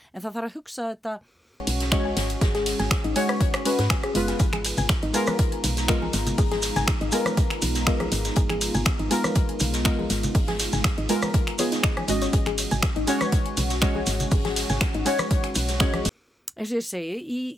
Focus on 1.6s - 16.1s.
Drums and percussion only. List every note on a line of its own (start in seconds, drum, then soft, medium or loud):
1.67 closed hi-hat medium
1.67 open hi-hat loud
1.67 ride medium
1.80 snare medium
1.80 closed hi-hat medium
1.92 finger snap loud
1.92 kick loud
1.92 snare loud
1.92 closed hi-hat medium
2.16 snare medium
2.16 closed hi-hat medium
2.16 open hi-hat medium
2.16 ride medium
2.30 closed hi-hat medium
2.41 kick loud
2.41 snare medium
2.41 closed hi-hat medium
2.55 snare medium
2.55 closed hi-hat soft
2.66 snare medium
2.66 closed hi-hat medium
2.66 open hi-hat loud
2.66 ride medium
2.80 snare soft
2.80 closed hi-hat soft
2.91 finger snap loud
2.91 kick loud
2.91 snare loud
2.91 closed hi-hat medium
2.91 closed hi-hat loud
3.04 closed hi-hat soft
3.16 closed hi-hat medium
3.16 open hi-hat medium
3.16 ride medium
3.29 cross-stick medium
3.29 closed hi-hat soft
3.41 kick loud
3.41 closed hi-hat medium
3.54 finger snap soft
3.54 cross-stick medium
3.54 closed hi-hat soft
3.65 closed hi-hat medium
3.65 open hi-hat loud
3.65 ride medium
3.79 snare medium
3.79 closed hi-hat medium
3.90 finger snap loud
3.90 kick loud
3.90 snare loud
3.90 closed hi-hat medium
4.03 cross-stick medium
4.03 closed hi-hat soft
4.15 closed hi-hat medium
4.15 open hi-hat medium
4.15 ride medium
4.28 snare soft
4.28 closed hi-hat medium
4.39 kick loud
4.39 closed hi-hat medium
4.39 maracas soft
4.53 finger snap soft
4.53 closed hi-hat soft
4.53 high conga medium
4.65 closed hi-hat medium
4.65 open hi-hat loud
4.65 ride medium
4.65 maracas medium
4.77 closed hi-hat soft
4.77 low conga loud
4.77 maracas medium
4.89 finger snap loud
4.89 kick loud
4.89 snare loud
4.89 closed hi-hat medium
4.89 high conga medium
4.89 maracas soft
5.03 closed hi-hat soft
5.14 closed hi-hat medium
5.14 open hi-hat medium
5.14 ride medium
5.14 maracas medium
5.26 cross-stick medium
5.26 closed hi-hat soft
5.26 high conga medium
5.26 maracas soft
5.39 kick loud
5.39 closed hi-hat medium
5.39 maracas soft
5.52 closed hi-hat soft
5.64 closed hi-hat medium
5.64 open hi-hat loud
5.64 ride medium
5.64 high conga medium
5.64 low conga medium
5.64 maracas medium
5.77 snare medium
5.77 closed hi-hat medium
5.77 maracas soft
5.88 finger snap loud
5.88 kick loud
5.88 snare loud
5.88 closed hi-hat medium
5.88 maracas soft
6.02 high conga loud
6.13 snare soft
6.13 closed hi-hat medium
6.13 open hi-hat medium
6.13 ride medium
6.13 muted conga medium
6.13 maracas loud
6.27 closed hi-hat medium
6.27 low conga medium
6.27 maracas medium
6.38 kick loud
6.38 closed hi-hat medium
6.38 open hi-hat medium
6.38 muted conga medium
6.38 maracas soft
6.51 snare soft
6.51 closed hi-hat soft
6.51 high conga medium
6.62 snare medium
6.62 closed hi-hat medium
6.62 open hi-hat loud
6.62 ride medium
6.62 maracas loud
6.76 snare soft
6.76 closed hi-hat soft
6.76 low conga loud
6.76 maracas medium
6.87 finger snap loud
6.87 kick loud
6.87 snare loud
6.87 closed hi-hat medium
6.87 high conga medium
6.87 maracas soft
7.01 closed hi-hat soft
7.12 closed hi-hat medium
7.12 open hi-hat loud
7.12 ride medium
7.12 maracas loud
7.25 cross-stick medium
7.25 closed hi-hat soft
7.25 high conga medium
7.25 maracas soft
7.37 kick loud
7.37 closed hi-hat medium
7.37 maracas soft
7.50 finger snap soft
7.50 closed hi-hat soft
7.62 closed hi-hat medium
7.62 open hi-hat loud
7.62 ride medium
7.62 high conga medium
7.62 maracas medium
7.75 snare medium
7.75 closed hi-hat medium
7.75 maracas soft
7.87 finger snap loud
7.87 kick loud
7.87 snare loud
7.87 closed hi-hat medium
7.87 maracas soft
8.00 cross-stick medium
8.00 closed hi-hat soft
8.00 high conga loud
8.12 closed hi-hat medium
8.12 open hi-hat loud
8.12 ride medium
8.12 maracas medium
8.25 snare soft
8.25 closed hi-hat medium
8.25 maracas medium
8.35 kick loud
8.35 closed hi-hat medium
8.35 maracas soft
8.50 finger snap soft
8.50 closed hi-hat soft
8.50 high conga loud
8.61 closed hi-hat medium
8.61 open hi-hat loud
8.61 ride medium
8.61 maracas loud
8.74 closed hi-hat soft
8.74 low conga medium
8.74 maracas medium
8.85 finger snap loud
8.85 kick loud
8.85 snare loud
8.85 closed hi-hat loud
8.85 closed hi-hat medium
8.85 high conga medium
8.85 maracas soft
8.99 closed hi-hat soft
9.11 closed hi-hat medium
9.11 open hi-hat loud
9.11 ride medium
9.11 maracas medium
9.24 cross-stick medium
9.24 closed hi-hat soft
9.24 high conga medium
9.24 maracas medium
9.35 kick loud
9.35 closed hi-hat medium
9.35 maracas soft
9.49 closed hi-hat soft
9.60 closed hi-hat medium
9.60 open hi-hat loud
9.60 ride medium
9.60 high conga medium
9.60 low conga medium
9.60 maracas loud
9.73 snare medium
9.73 closed hi-hat medium
9.73 maracas medium
9.85 finger snap loud
9.85 kick loud
9.85 snare loud
9.85 closed hi-hat medium
9.85 maracas soft
9.99 high conga loud
10.09 snare soft
10.09 closed hi-hat medium
10.09 open hi-hat loud
10.09 ride medium
10.09 muted conga medium
10.09 maracas medium
10.23 closed hi-hat soft
10.23 low conga loud
10.23 maracas medium
10.35 kick loud
10.35 closed hi-hat medium
10.35 open hi-hat medium
10.35 muted conga medium
10.35 maracas soft
10.47 snare medium
10.47 closed hi-hat soft
10.47 high conga loud
10.59 snare soft
10.59 closed hi-hat medium
10.59 open hi-hat loud
10.59 ride medium
10.59 maracas loud
10.72 snare soft
10.72 closed hi-hat soft
10.72 low conga loud
10.72 maracas medium
10.84 finger snap loud
10.84 kick loud
10.84 snare loud
10.84 closed hi-hat medium
10.84 high conga medium
10.84 maracas soft
10.98 closed hi-hat soft
11.09 closed hi-hat medium
11.09 open hi-hat loud
11.09 ride medium
11.09 maracas loud
11.22 cross-stick medium
11.22 closed hi-hat soft
11.22 high conga loud
11.22 maracas medium
11.34 kick loud
11.34 closed hi-hat medium
11.34 maracas soft
11.47 finger snap soft
11.47 closed hi-hat soft
11.58 closed hi-hat medium
11.58 open hi-hat loud
11.58 ride medium
11.58 high conga medium
11.58 maracas medium
11.72 snare medium
11.72 closed hi-hat medium
11.72 maracas medium
11.83 finger snap loud
11.83 kick loud
11.83 snare loud
11.83 closed hi-hat medium
11.83 closed hi-hat loud
11.83 maracas soft
11.97 cross-stick medium
11.97 closed hi-hat soft
11.97 high conga medium
12.08 closed hi-hat medium
12.08 open hi-hat loud
12.08 ride medium
12.08 maracas loud
12.22 snare soft
12.22 closed hi-hat medium
12.22 maracas medium
12.33 kick loud
12.33 closed hi-hat medium
12.33 maracas soft
12.46 finger snap soft
12.46 closed hi-hat soft
12.46 high conga medium
12.58 closed hi-hat medium
12.58 open hi-hat loud
12.58 ride medium
12.58 maracas loud
12.71 closed hi-hat soft
12.71 low conga loud
12.71 maracas medium
12.83 finger snap loud
12.83 kick loud
12.83 snare loud
12.83 closed hi-hat medium
12.83 high conga medium
12.83 maracas soft
12.96 closed hi-hat soft
13.07 closed hi-hat medium
13.07 open hi-hat loud
13.07 ride medium
13.07 maracas loud
13.21 cross-stick medium
13.21 closed hi-hat soft
13.21 high conga loud
13.21 maracas medium
13.32 kick loud
13.32 closed hi-hat medium
13.32 maracas soft
13.46 closed hi-hat soft
13.57 closed hi-hat medium
13.57 open hi-hat loud
13.57 ride medium
13.57 high conga medium
13.57 low conga medium
13.57 maracas medium
13.69 snare medium
13.69 closed hi-hat soft
13.69 maracas medium
13.81 finger snap loud
13.81 kick loud
13.81 snare loud
13.81 closed hi-hat medium
13.81 maracas soft
13.95 high conga medium
14.06 snare medium
14.06 closed hi-hat medium
14.06 open hi-hat medium
14.06 ride medium
14.06 muted conga medium
14.06 maracas loud
14.20 closed hi-hat medium
14.20 low conga medium
14.20 maracas medium
14.31 kick loud
14.31 closed hi-hat medium
14.31 open hi-hat medium
14.31 muted conga medium
14.31 maracas soft
14.45 snare medium
14.45 closed hi-hat soft
14.45 high conga medium
14.56 snare medium
14.56 closed hi-hat medium
14.56 open hi-hat loud
14.56 ride medium
14.56 maracas medium
14.69 snare soft
14.69 closed hi-hat soft
14.69 low conga medium
14.69 maracas soft
14.81 finger snap loud
14.81 kick loud
14.81 snare loud
14.81 closed hi-hat medium
14.81 high conga medium
14.81 maracas soft
14.94 closed hi-hat soft
15.06 closed hi-hat medium
15.06 open hi-hat medium
15.06 ride medium
15.06 maracas medium
15.18 cross-stick medium
15.18 closed hi-hat soft
15.18 high conga medium
15.18 maracas soft
15.31 kick loud
15.31 closed hi-hat medium
15.31 maracas soft
15.43 finger snap soft
15.43 closed hi-hat soft
15.55 closed hi-hat medium
15.55 open hi-hat loud
15.55 ride medium
15.55 high conga medium
15.55 maracas medium
15.68 snare medium
15.68 closed hi-hat medium
15.68 maracas medium
15.80 finger snap loud
15.80 kick loud
15.80 snare loud
15.80 closed hi-hat medium
15.80 maracas soft
15.94 cross-stick medium
15.94 closed hi-hat soft
15.94 high conga loud
16.05 closed hi-hat medium
16.05 open hi-hat medium
16.05 ride medium
16.05 maracas medium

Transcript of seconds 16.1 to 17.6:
eins og ég segi, í,